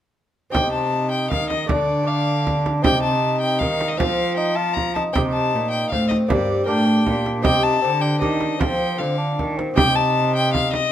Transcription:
0.50 1.27 C3 soft
0.50 1.34 C3 medium
0.50 1.64 C4 soft
0.50 1.65 D#4 soft
0.50 1.70 D#4 medium
0.50 1.65 G4 soft
0.50 0.71 G5 medium
0.54 frame drum medium
0.73 1.10 A5 medium
1.11 1.30 G5 medium
1.30 1.65 D#3 soft
1.30 1.70 D#3 soft
1.30 1.49 F5 medium
1.30 frame drum soft
1.50 1.69 D#5 medium
1.50 frame drum soft
1.66 2.80 D3 soft
1.66 2.02 A3 soft
1.66 2.04 D4 soft
1.66 2.06 D4 medium
1.66 2.09 D5 medium
1.66 frame drum medium
1.71 2.87 D3 medium
2.03 2.79 A3 soft
2.03 2.80 D4 soft
2.03 2.84 D4 medium
2.07 2.65 F5 medium
2.47 frame drum soft
2.66 frame drum soft
2.82 3.63 C3 medium
2.82 3.57 C3 medium
2.82 3.95 C4 soft
2.82 4.00 D#4 medium
2.82 3.95 D#4 soft
2.82 3.96 G4 soft
2.82 3.02 G5 loud
2.82 frame drum medium
3.03 3.40 A5 medium
3.41 3.60 G5 medium
3.59 3.99 D#3 medium
3.59 3.96 D#3 medium
3.59 3.89 F5 medium
3.59 frame drum soft
3.81 frame drum soft
3.88 3.99 D#5 medium
3.97 4.94 F3 medium
3.97 4.93 F3 soft
3.97 5.11 C4 soft
3.97 4.34 C4 medium
3.97 5.11 F4 soft
3.97 5.12 A4 soft
3.97 4.36 F5 medium
3.97 frame drum medium
4.37 4.58 D#4 medium
4.37 4.57 G5 medium
4.55 4.95 F4 medium
4.55 4.75 A5 medium
4.73 4.94 A#5 medium
4.73 frame drum soft
4.95 5.15 D#4 soft
4.95 5.03 A5 medium
4.95 frame drum soft
5.13 5.56 C3 medium
5.13 5.51 C3 soft
5.13 6.26 C4 soft
5.13 6.27 D#4 soft
5.13 5.94 D#4 medium
5.13 6.27 G4 soft
5.13 5.21 G5 medium
5.13 frame drum medium
5.32 5.70 A5 medium
5.55 5.91 A#2 medium
5.55 5.89 A#2 soft
5.71 5.90 G5 medium
5.90 6.29 A2 medium
5.90 6.27 A2 soft
5.90 6.70 C4 medium
5.90 6.08 F5 medium
5.90 frame drum soft
6.08 6.16 D#5 medium
6.08 frame drum soft
6.28 6.68 G2 medium
6.28 6.66 A#3 soft
6.28 6.66 D4 soft
6.28 6.65 G4 soft
6.28 6.66 D5 medium
6.28 frame drum medium
6.32 6.66 G2 medium
6.66 7.06 A2 medium
6.66 7.03 A2 medium
6.66 7.42 D4 soft
6.66 6.86 D4 medium
6.66 7.42 G4 soft
6.66 7.41 A#4 soft
6.66 7.24 G5 medium
6.86 7.43 D4 medium
7.06 7.47 A#2 medium
7.06 7.42 A#2 medium
7.06 frame drum medium
7.26 frame drum soft
7.42 7.84 C3 medium
7.42 8.18 C4 medium
7.42 7.81 D#4 medium
7.42 8.19 G4 medium
7.42 8.19 D#5 soft
7.42 7.64 G5 loud
7.42 frame drum medium
7.46 7.80 C3 medium
7.63 8.03 A5 medium
7.82 8.18 D3 soft
7.82 8.21 D3 medium
7.82 7.91 C4 medium
8.01 8.62 D4 medium
8.01 8.20 G5 medium
8.19 8.57 D#3 soft
8.19 8.60 D#3 medium
8.19 8.57 C4 soft
8.19 8.59 D#4 soft
8.19 8.59 G4 soft
8.19 8.61 D#5 medium
8.19 frame drum soft
8.41 frame drum soft
8.58 9.01 F3 medium
8.58 8.96 F3 soft
8.58 8.95 C4 soft
8.58 8.96 C4 soft
8.58 8.96 F4 soft
8.58 8.97 A4 soft
8.58 8.99 G5 medium
8.58 frame drum medium
8.96 9.35 D3 soft
8.96 9.39 D3 medium
8.96 9.36 C4 soft
8.96 9.17 C4 medium
8.96 9.74 F4 soft
8.96 9.75 A4 soft
8.96 9.38 F5 medium
9.18 9.59 D4 medium
9.39 9.74 D#3 soft
9.39 9.77 D#3 soft
9.39 frame drum soft
9.57 9.77 C4 soft
9.57 frame drum soft
9.74 10.89 C3 medium
9.74 10.92 C3 medium
9.74 10.88 C4 soft
9.74 10.88 D#4 medium
9.74 10.89 D#4 medium
9.74 10.89 G4 medium
9.74 9.97 G5 loud
9.74 frame drum medium
9.96 10.35 A5 medium
10.36 10.53 G5 medium
10.54 10.72 F5 medium
10.54 frame drum medium
10.73 10.92 D#5 medium
10.73 frame drum soft

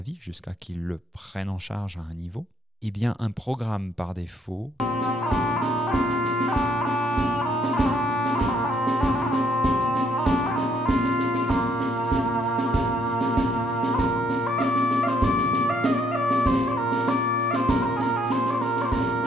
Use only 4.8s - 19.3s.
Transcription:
4.80 19.26 A#2 medium
4.80 5.23 C4 loud
5.01 snare medium
5.23 5.30 D#4 medium
5.23 5.26 F4 medium
5.30 5.57 D4 loud
5.30 concert bass drum medium
5.30 snare medium
5.47 snare soft
5.57 5.61 F4 medium
5.61 5.87 D#4 medium
5.61 snare medium
5.78 snare soft
5.87 6.48 F4 medium
5.87 5.91 G4 medium
5.93 concert bass drum soft
5.93 snare medium
6.10 snare medium
6.25 snare medium
6.40 snare medium
6.48 6.52 G4 loud
6.52 6.82 D4 loud
6.52 concert bass drum soft
6.52 snare medium
6.82 7.42 D4 medium
6.82 6.85 F4 medium
6.86 snare medium
7.02 snare soft
7.17 concert bass drum soft
7.17 snare medium
7.42 7.73 D#4 loud
7.42 7.46 F4 medium
7.48 snare soft
7.64 snare medium
7.73 7.86 D4 medium
7.73 7.77 F4 medium
7.79 concert bass drum medium
7.79 snare loud
7.86 7.92 C4 medium
7.92 8.35 D4 loud
8.10 snare soft
8.25 snare medium
8.35 8.48 A#3 medium
8.35 8.39 F4 medium
8.41 concert bass drum medium
8.41 snare loud
8.48 8.54 C4 medium
8.54 8.65 A#3 loud
8.65 8.70 D4 medium
8.70 9.01 C4 medium
8.70 snare soft
8.87 snare medium
9.01 9.08 D4 medium
9.01 concert bass drum medium
9.01 snare loud
9.08 9.15 C4 medium
9.15 9.22 D4 medium
9.15 snare soft
9.22 9.26 F4 medium
9.26 9.32 D4 medium
9.32 10.18 C4 medium
9.32 snare medium
9.49 snare soft
9.64 concert bass drum medium
9.64 snare medium
9.80 snare soft
9.95 snare medium
10.10 snare soft
10.18 10.25 D#4 medium
10.25 10.47 D4 loud
10.25 concert bass drum medium
10.25 snare loud
10.42 snare soft
10.47 10.51 G4 medium
10.51 10.56 F4 medium
10.56 10.86 D#4 medium
10.56 snare medium
10.73 snare soft
10.86 11.50 F4 loud
10.86 concert bass drum medium
10.86 snare loud
11.04 snare medium
11.19 snare medium
11.35 snare medium
11.50 13.95 A#3 medium
11.50 concert bass drum soft
11.50 snare medium
11.65 snare soft
11.80 snare medium
11.96 snare soft
12.11 concert bass drum medium
12.11 snare medium
12.42 snare soft
12.58 snare medium
12.74 concert bass drum medium
12.74 snare loud
13.06 snare soft
13.21 snare medium
13.37 concert bass drum medium
13.37 snare loud
13.52 snare soft
13.68 snare soft
13.83 snare medium
13.95 13.99 C5 medium
13.95 concert bass drum medium
13.95 snare medium
13.99 14.47 A#4 medium
14.30 snare medium
14.47 14.58 D5 medium
14.58 15.03 D5 medium
14.58 14.62 F5 medium
14.58 snare medium
14.76 snare medium
14.91 snare medium
15.03 15.08 F5 medium
15.03 snare medium
15.08 15.24 C5 medium
15.22 15.70 D5 loud
15.22 concert bass drum medium
15.22 snare medium
15.38 snare medium
15.53 snare medium
15.70 15.85 F5 medium
15.84 15.93 D#5 medium
15.84 snare loud
15.93 15.98 D5 medium
15.98 16.11 D#5 medium
16.11 16.46 D5 medium
16.11 16.15 F5 medium
16.31 snare medium
16.46 16.68 C5 loud
16.46 concert bass drum medium
16.46 snare medium
16.68 16.77 C5 medium
16.68 16.71 D5 medium
16.77 17.08 A#4 loud
16.92 snare medium
17.08 17.51 D5 medium
17.08 snare loud
17.38 snare soft
17.51 17.55 F5 medium
17.51 snare medium
17.55 17.70 C5 medium
17.69 17.82 A#4 loud
17.69 concert bass drum medium
17.69 snare loud
17.82 17.97 A#4 loud
17.82 17.85 C5 medium
17.97 18.01 G#4 medium
17.97 snare medium
18.01 18.16 A#4 loud
18.16 18.32 G#4 medium
18.30 18.50 C5 medium
18.30 snare medium
18.46 snare medium
18.50 18.62 C5 medium
18.50 18.54 D5 medium
18.61 18.82 A#4 loud
18.61 snare medium
18.77 snare medium
18.82 18.92 C5 medium
18.82 18.85 D5 medium
18.92 19.26 A#4 medium
18.92 concert bass drum soft
18.92 snare medium

